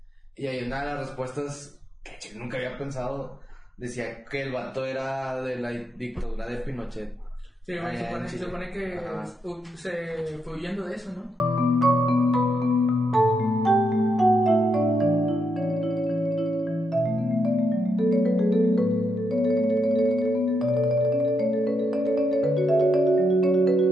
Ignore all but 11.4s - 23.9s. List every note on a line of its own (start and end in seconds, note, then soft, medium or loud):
11.40 11.80 B2 loud
11.40 11.80 D5 loud
11.40 11.81 D6 loud
11.58 12.07 B3 medium
11.82 12.32 B2 medium
11.82 12.32 C#5 loud
11.82 12.33 C#6 loud
12.09 12.61 B3 loud
12.34 12.87 B2 medium
12.34 12.60 B4 medium
12.34 12.60 B5 loud
12.62 13.12 B3 medium
12.89 13.14 B2 medium
13.13 13.64 A2 loud
13.13 13.63 A4 loud
13.13 13.64 A5 loud
13.40 13.91 A3 medium
13.65 14.17 A2 medium
13.65 14.16 G4 medium
13.65 14.17 G5 loud
13.92 14.45 A3 medium
14.18 14.73 A2 medium
14.18 14.45 F#4 medium
14.18 14.45 F#5 loud
14.46 14.99 A3 medium
14.46 14.72 E4 medium
14.46 14.72 E5 loud
14.74 15.00 A2 medium
14.74 15.00 D4 medium
14.74 14.99 D5 loud
15.00 15.55 E3 medium
15.00 15.53 D4 medium
15.00 15.54 D5 loud
15.28 15.82 E4 medium
15.56 16.08 E3 medium
15.56 15.64 C#4 medium
15.56 15.63 C#5 medium
15.63 15.73 C#4 soft
15.63 15.70 C#5 medium
15.70 15.82 C#4 soft
15.70 15.77 C#5 medium
15.77 15.84 C#5 medium
15.82 15.90 C#4 soft
15.82 16.36 E4 medium
15.82 15.91 C#5 medium
15.90 15.98 C#4 soft
15.90 15.97 C#5 medium
15.97 16.06 C#4 soft
15.97 16.04 C#5 medium
16.04 16.15 C#4 soft
16.04 16.11 C#5 medium
16.10 16.66 E3 medium
16.10 16.18 C#5 medium
16.15 16.22 C#4 soft
16.15 16.25 C#5 medium
16.22 16.31 C#4 soft
16.22 16.32 C#5 medium
16.31 16.38 C#4 soft
16.31 16.39 C#5 medium
16.38 16.47 C#4 soft
16.38 16.91 E4 medium
16.38 16.46 C#5 medium
16.46 16.55 C#4 soft
16.46 16.53 C#5 medium
16.53 16.62 C#4 soft
16.53 16.59 C#5 medium
16.59 16.63 C#5 medium
16.67 16.93 E3 medium
16.92 18.73 B2 medium
16.92 17.43 E5 medium
17.06 17.27 A3 medium
17.18 17.32 B3 medium
17.31 17.53 A3 medium
17.45 17.67 B3 medium
17.45 17.96 D5 medium
17.59 17.80 A3 medium
17.72 17.93 F#3 medium
17.85 18.07 A3 medium
17.98 18.20 B3 medium
17.98 18.12 A4 medium
18.12 18.33 A3 medium
18.12 18.25 C#5 medium
18.26 18.46 F#3 medium
18.26 18.38 B4 medium
18.38 18.59 A3 medium
18.38 18.52 G#4 medium
18.52 18.72 B3 medium
18.52 18.77 A4 medium
18.65 18.78 A3 medium
18.78 20.58 A2 medium
18.78 19.03 B4 loud
18.91 19.12 A4 medium
19.04 19.17 B4 medium
19.17 19.38 A4 medium
19.31 19.52 B3 medium
19.31 19.38 C#5 loud
19.38 19.44 C#5 medium
19.44 19.65 A4 medium
19.44 19.50 C#5 medium
19.50 19.57 C#5 medium
19.57 19.78 A3 medium
19.57 19.64 C#5 medium
19.64 19.70 C#5 medium
19.70 19.91 A4 medium
19.70 19.77 C#5 medium
19.77 19.84 C#5 medium
19.84 20.04 B3 medium
19.84 19.91 C#5 medium
19.91 19.99 C#5 medium
19.96 20.17 A4 medium
19.96 20.05 C#5 medium
20.05 20.30 B3 medium
20.05 20.11 C#5 medium
20.11 20.19 C#5 medium
20.19 20.43 A4 medium
20.19 20.25 C#5 medium
20.25 20.32 C#5 medium
20.35 20.56 B3 medium
20.48 20.61 A4 medium
20.61 22.37 B2 medium
20.61 20.68 D5 loud
20.68 20.77 D5 medium
20.74 20.95 A4 medium
20.74 20.84 D5 medium
20.84 20.91 D5 medium
20.88 21.00 B4 medium
20.88 20.97 D5 medium
20.97 21.21 A4 medium
20.97 21.05 D5 medium
21.05 21.12 D5 medium
21.12 21.33 C#4 medium
21.12 21.20 D5 medium
21.20 21.28 D5 medium
21.25 21.45 A4 medium
21.25 21.35 D5 medium
21.39 21.59 A3 medium
21.39 21.63 C#5 loud
21.53 21.73 A4 medium
21.67 21.86 C#4 medium
21.67 21.90 B4 medium
21.80 21.99 A4 medium
21.93 22.12 C#4 medium
21.93 22.04 D5 loud
22.06 22.25 A4 medium
22.06 22.17 C#5 medium
22.17 22.37 C#4 medium
22.17 22.29 D5 loud
22.31 22.43 A4 medium
22.31 22.43 C#5 loud
22.43 23.91 D3 medium
22.43 22.55 B4 loud
22.57 22.76 F#4 medium
22.57 22.68 C#5 medium
22.68 22.80 G#4 medium
22.68 22.80 E5 medium
22.80 23.00 F#4 medium
22.80 22.93 C#5 medium
22.94 23.13 C#4 medium
22.94 23.41 D5 loud
23.07 23.26 F#4 medium
23.18 23.38 F#3 medium
23.30 23.50 F#4 medium
23.43 23.63 C#4 medium
23.43 23.67 C#5 loud
23.54 23.75 F#4 medium
23.67 23.88 C#4 medium
23.67 23.91 B4 loud
23.79 23.91 F#4 medium